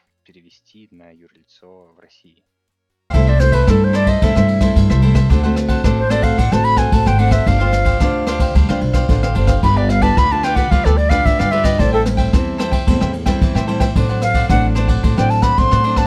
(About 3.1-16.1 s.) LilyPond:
<<
  \new Staff \with { instrumentName = "Flute" } { \time 4/4 \key g \mixolydian \tempo 4 = 111 e''16 d''16 c''16 b'16 a'16 c''16 d''16 ees''16 e''4 r4 | r4 r16 c''16 d''16 f''16 fis''16 a''16 b''16 aes''16 a''16 g''16 fis''16 e''16 | f''4. r2 r8 | b''16 d''16 f''16 a''16 b''16 a''16 g''16 fis''16 f''16 a'16 d''16 f''16 e''16 f''16 e''16 ees''16 |
d''16 a'16 r2. r8 | r8 f''8 fis''8 r8. g''16 a''16 b''16 c'''8. a''16 | }
  \new Staff \with { instrumentName = "Cavaquinho" } { \time 4/4 \key g \mixolydian <e' a' c'' e''>16 <a' c'' e''>16 r16 <a' c'' e''>16 <e' a' c'' e''>8 <e' a' c'' e''>16 <a' c'' e''>16 <e' a' c'' e''>16 <a' c'' e''>16 r16 <a' c'' e''>8 <a' c'' e''>16 <e' a' c'' e''>16 <a' c'' e''>16 | <d' a' c'' fis''>16 <a' c'' fis''>16 r16 <a' c'' fis''>16 <d' a' c'' fis''>8 <d' a' c'' fis''>16 <a' c'' fis''>16 <d' a' c'' fis''>16 <a' c'' fis''>16 r16 <a' c'' fis''>8 <a' c'' fis''>16 <d' a' c'' fis''>16 <a' c'' fis''>16 | <d' g' c'' f''>16 <g' c'' f''>16 r16 <g' c'' f''>16 <d' g' c'' f''>8 <d' g' c'' f''>16 <g' c'' f''>16 <d' g' c'' f''>16 <g' c'' f''>16 r16 <g' c'' f''>8 <g' c'' f''>16 <d' g' c'' f''>16 <g' c'' f''>16 | <f' g' b' d''>16 <g' b' d''>16 r16 <g' b' d''>16 <f' g' b' d''>8 <f' g' b' d''>16 <g' b' d''>16 <f' g' b' d''>16 <g' b' d''>16 r16 <g' b' d''>8 <g' b' d''>16 <f' g' b' d''>16 <g' b' d''>16 |
<a' c'' e'' g''>16 <c'' e'' g''>16 r16 <c'' e'' g''>16 <a' c'' e'' g''>8 <a' c'' e'' g''>16 <c'' e'' g''>16 <a' c'' e'' g''>16 <c'' e'' g''>16 r16 <c'' e'' g''>8 <c'' e'' g''>16 <a' c'' e'' g''>16 <c'' e'' g''>16 | <d' c'' d'' fis''>16 <c'' d'' fis''>16 r16 <c'' d'' fis''>16 <d' c'' d'' fis''>8 <d' c'' d'' fis''>16 <c'' d'' fis''>16 <d' c'' d'' fis''>16 <c'' d'' fis''>16 r16 <c'' d'' fis''>8 <c'' d'' fis''>16 <d' c'' d'' fis''>16 <c'' d'' fis''>16 | }
  \new Staff \with { instrumentName = "Nylon-string guitar" } { \time 4/4 \key g \mixolydian << { <g a e'>16 r16 <g a e'>16 r16 <g a e'>8. r16 <g a e'>16 <g a e'>8 <g a e'>8. <g a e'>16 r16 | <a c' fis'>16 <a c' fis'>8. <a c' fis'>16 r16 <a c' fis'>8 r16 <a c' fis'>8. <a c' fis'>8 <a c' fis'>8 | <d' f' c''>16 <d' f' c''>8. <d' f' c''>8 <d' f' c''>8 r16 <d' f' c''>8. <d' f' c''>16 r16 <d' f' c''>16 r16 | <d' f' b'>8. <d' f' b'>8 <d' f' b'>8 <d' f' b'>16 <d' f' b'>8 r16 <d' f' b'>8. <d' f' b'>8 |
<g c' e'>8 <g c' e'>8 <g c' e'>8 <g c' e'>16 r16 <g c' e'>8 r16 <g c' e'>8. <g c' e'>16 r16 | <fis c' d'>16 <fis c' d'>8. <fis c' d'>8 <fis c' d'>8. <fis c' d'>8. <fis c' d'>8 <fis c' d'>8 | } \\ { c4 g,4 c4 g,4 | d4 a,4 d4 r4 | g4 d4 g4 d4 | g4 d4 g4 d4 |
a,4 e4 a,4 e4 | a,4 a,4 a,4 a,4 | } >> }
  \new Staff \with { instrumentName = "Upright bass" } { \clef bass \time 4/4 \key g \mixolydian c,4 g,4 g,16 g,8. g,16 c,8. | d,4 a,,4 a,,16 a,,8. a,,16 aes,,8. | g,,4 d,4 d,16 d,16 b,,8 a,,8 g,,8 | g,,4 d,4 d,16 d,8. d,16 g,8. |
a,,4 e,4 e,16 e,8. e,16 a,8. | a,,4 a,,4 a,,16 a,,8. a,,16 a,8. | }
  \new DrumStaff \with { instrumentName = "Drums" } \drummode { \time 4/4 <bd cymr>8 <cymr ss>16 <bd cymr>16 <bd cymr ss>8 <cymr ss>16 <bd cymr>16 <bd cymr>16 ss16 cymr16 <bd cymr ss>16 <bd cymr>16 ss16 cymr16 <bd cymr ss>16 | <bd cymr>8 <cymr ss>16 <bd cymr>16 <bd cymr ss>8 <cymr ss>16 <bd cymr>16 <bd cymr>16 ss16 cymr16 <bd cymr ss>16 <bd cymr>16 ss16 cymr16 <bd cymr ss>16 | <bd cymr>8 <cymr ss>16 <bd cymr>16 <bd cymr ss>8 <cymr ss>16 <bd cymr>16 <bd cymr>16 ss16 cymr16 <bd cymr ss>16 <bd cymr>16 ss16 cymr16 <bd cymr ss>16 | <bd cymr>8 <cymr ss>16 <bd cymr>16 <bd cymr ss>8 <cymr ss>16 <bd cymr>16 <bd cymr>16 ss16 cymr16 <bd cymr ss>16 <bd cymr>16 ss16 cymr16 <bd cymr ss>16 |
<bd cymr>8 <cymr ss>16 <bd cymr>16 <bd cymr ss>8 <cymr ss>16 <bd cymr>16 <bd cymr>16 ss16 cymr16 <bd cymr ss>16 <bd cymr>16 ss16 cymr16 <bd cymr ss>16 | <bd cymr>8 <cymr ss>16 <bd cymr>16 <bd cymr ss>8 <cymr ss>16 <bd cymr>16 <bd cymr>16 ss16 cymr16 <bd cymr ss>16 <bd cymr>16 ss16 cymr16 <bd cymr ss>16 | }
>>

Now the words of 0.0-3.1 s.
перевести на юрлицо в России.